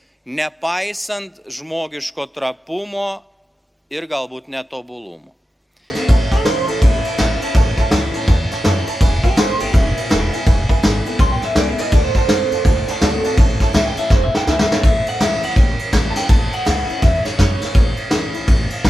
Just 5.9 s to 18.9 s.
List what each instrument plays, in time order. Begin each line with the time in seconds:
5.95 steel-string acoustic guitar C4 F#4, muted upright bass stroke, snare, ride
6.09 upright bass A1, steel-string acoustic guitar A2, honky-tonk piano C#5 E5 A5, kick, ride
6.31 clean electric guitar A4, honky-tonk piano C#5 E5 A5, muted upright bass stroke, kick, snare, ride
6.45 upright bass C#2, steel-string acoustic guitar E3 G3 C#4 E4, clean electric guitar C5, honky-tonk piano E5 A5, snare, ride
6.67 upright bass C#2, steel-string acoustic guitar C#4 E4, clean electric guitar A4, honky-tonk piano C#5 E5 A5, ride
6.82 upright bass A1, steel-string acoustic guitar E2, clean electric guitar E4, honky-tonk piano C#5 E5 A5, kick, snare, ride
7.05 honky-tonk piano C#5 E5 A5, muted upright bass stroke, ride
7.18 upright bass A1, steel-string acoustic guitar E3 G3 C#4 E4, honky-tonk piano C#5 E5 A5, snare, ride
7.42 steel-string acoustic guitar C#4 E4, honky-tonk piano C#5 E5 A5, muted upright bass stroke, ride
7.54 upright bass A1, steel-string acoustic guitar A2, honky-tonk piano C#5 E5 A5, kick, ride
7.77 honky-tonk piano C#5 E5 A5, muted upright bass stroke, kick, snare, ride
7.91 upright bass C#2, steel-string acoustic guitar E3 G3 C#4 E4, honky-tonk piano C#5 E5 A5, snare, ride
8.14 steel-string acoustic guitar C#4 E4, honky-tonk piano C#5 E5 A5, muted upright bass stroke, ride
8.28 upright bass E2, steel-string acoustic guitar E2, honky-tonk piano C#5 E5 A5, kick, snare, ride
8.51 honky-tonk piano C#5 E5 A5, muted upright bass stroke, snare, ride
8.64 upright bass F#2, steel-string acoustic guitar E3 G3 C#4 E4, honky-tonk piano C#5 E5 A5, snare, ride
8.87 steel-string acoustic guitar C#4 E4, honky-tonk piano C#5 E5 A5, muted upright bass stroke, ride
9.01 upright bass E1, steel-string acoustic guitar E2, honky-tonk piano B4 E5 G#5, kick, ride
9.23 clean electric guitar G4, honky-tonk piano B4 E5 G#5, muted upright bass stroke, kick, ride
9.36 upright bass G#1, steel-string acoustic guitar D3 G#3 B3 E4, clean electric guitar C5, snare, ride
9.59 upright bass G#1, steel-string acoustic guitar B3 E4, clean electric guitar G4, honky-tonk piano B4 E5 G#5, ride
9.73 upright bass E1, steel-string acoustic guitar B2, clean electric guitar E4, honky-tonk piano B4 E5 G#5, kick, snare, ride
9.97 honky-tonk piano B4 E5 G#5, muted upright bass stroke, ride
10.09 upright bass E1, steel-string acoustic guitar D3 G#3 B3 E4, honky-tonk piano B4 E5 G#5, snare, ride
10.32 steel-string acoustic guitar B3 E4, honky-tonk piano B4 E5 G#5, muted upright bass stroke, ride
10.46 upright bass E1, steel-string acoustic guitar E2, honky-tonk piano B4 E5 G#5, kick, ride
10.69 honky-tonk piano B4 E5 G#5, muted upright bass stroke, kick, ride
10.83 upright bass G#1, steel-string acoustic guitar D3 G#3 B3 E4, honky-tonk piano B4 E5, snare, ride
11.05 steel-string acoustic guitar B3 E4, honky-tonk piano B4 E5 G#5, muted upright bass stroke, ride
11.19 upright bass B1, steel-string acoustic guitar B2, honky-tonk piano B4 E5, clean electric guitar C6, kick, snare, ride
11.32 clean electric guitar G5
11.42 honky-tonk piano B4 E5 G#5, clean electric guitar E5, muted upright bass stroke, snare, ride
11.55 upright bass C#2, steel-string acoustic guitar D3 G#3 B3 E4, honky-tonk piano B4 E5 G#5, clean electric guitar D5, snare, ride
11.69 clean electric guitar E5
11.78 steel-string acoustic guitar B3 E4, honky-tonk piano B4 E5 G#5, clean electric guitar D#5, muted upright bass stroke, snare, ride
11.92 upright bass D2, steel-string acoustic guitar D3, clean electric guitar D5, honky-tonk piano D5 F#5 A5, kick, ride
12.04 clean electric guitar C5
12.15 clean electric guitar C5, honky-tonk piano D5 F#5 A5, muted upright bass stroke, kick, snare, ride
12.29 upright bass F#2, steel-string acoustic guitar D3 A3 C4 F#4, honky-tonk piano D5 F#5 A5, snare, ride
12.51 upright bass F#2, steel-string acoustic guitar C4 F#4, honky-tonk piano D5 F#5 A5, ride
12.65 upright bass D2, steel-string acoustic guitar A2, honky-tonk piano D5 F#5 A5, kick, ride
12.88 honky-tonk piano D5 F#5 A5, muted upright bass stroke, snare, ride
13.01 upright bass D2, steel-string acoustic guitar D3 A3 C4 F#4, honky-tonk piano D5 F#5 A5, snare, ride
13.24 steel-string acoustic guitar C4 F#4, honky-tonk piano D5 F#5 A5, muted upright bass stroke, ride
13.37 upright bass A1, steel-string acoustic guitar A2, honky-tonk piano C#5 E5 A5, kick, ride
13.60 honky-tonk piano C#5 E5 A5, muted upright bass stroke, kick, snare, ride
13.73 upright bass C#2, steel-string acoustic guitar E3 G3 C#4 E4, honky-tonk piano C#5, clean electric guitar E5, snare, ride
13.86 clean electric guitar G5
13.97 steel-string acoustic guitar C#4 E4, honky-tonk piano C#5 E5 A5, clean electric guitar E5, muted upright bass stroke, ride
14.10 upright bass E1, honky-tonk piano B4 G#5, clean electric guitar C5, kick, snare
14.23 clean electric guitar E5
14.33 honky-tonk piano B4 E5 G#5, clean electric guitar G5, muted upright bass stroke, snare
14.47 upright bass C#2, steel-string acoustic guitar D3 G#3 B3 E4, honky-tonk piano B4 E5 G#5, clean electric guitar E5, snare
14.52 clean electric guitar E5
14.59 clean electric guitar E5, snare
14.70 steel-string acoustic guitar B3 E4, honky-tonk piano B4 E5 G#5, clean electric guitar C#5, muted upright bass stroke, snare
14.83 upright bass A1, steel-string acoustic guitar A2, clean electric guitar E5, kick, snare, ride
15.06 clean electric guitar F#5, muted upright bass stroke, ride
15.20 upright bass C#2, steel-string acoustic guitar E3 G3 C#4 E4, clean electric guitar E5, snare, ride
15.43 upright bass C#2, steel-string acoustic guitar C#4 E4, clean electric guitar F#5, ride
15.56 upright bass A1, steel-string acoustic guitar E2, clean electric guitar G5, kick, ride
15.79 muted upright bass stroke, ride
15.93 upright bass A1, steel-string acoustic guitar E3 G3 C#4 E4, kick, snare, ride
16.10 clean electric guitar A5
16.16 steel-string acoustic guitar C#4 E4, clean electric guitar G5, muted upright bass stroke, snare, ride
16.29 upright bass A1, steel-string acoustic guitar A2, clean electric guitar A5, kick, ride
16.53 clean electric guitar F#5, muted upright bass stroke, ride
16.65 upright bass C#2, steel-string acoustic guitar E3 G3 C#4 E4, snare, ride
16.89 steel-string acoustic guitar C#4 E4, muted upright bass stroke, ride
17.02 upright bass E2, steel-string acoustic guitar E2, clean electric guitar E5, kick, snare, ride
17.25 clean electric guitar C#5, muted upright bass stroke, snare, ride
17.38 upright bass F#2, steel-string acoustic guitar E3 G3 C#4 E4, clean electric guitar C#5, kick, snare, ride
17.61 steel-string acoustic guitar C#4 E4, muted upright bass stroke, snare, ride
17.74 upright bass A1, steel-string acoustic guitar A2, kick, ride
17.97 muted upright bass stroke, ride
18.11 upright bass C#2, steel-string acoustic guitar E3 G3 C#4 E4, snare, ride
18.34 upright bass C#2, steel-string acoustic guitar C#4 E4, ride
18.48 upright bass A1, steel-string acoustic guitar E2, kick, ride
18.70 muted upright bass stroke, ride
18.84 upright bass A1, steel-string acoustic guitar E3 G3 C#4 E4, kick, snare, ride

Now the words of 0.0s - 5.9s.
nepaisant žmogiško trapumo ir galbūt netobulumo.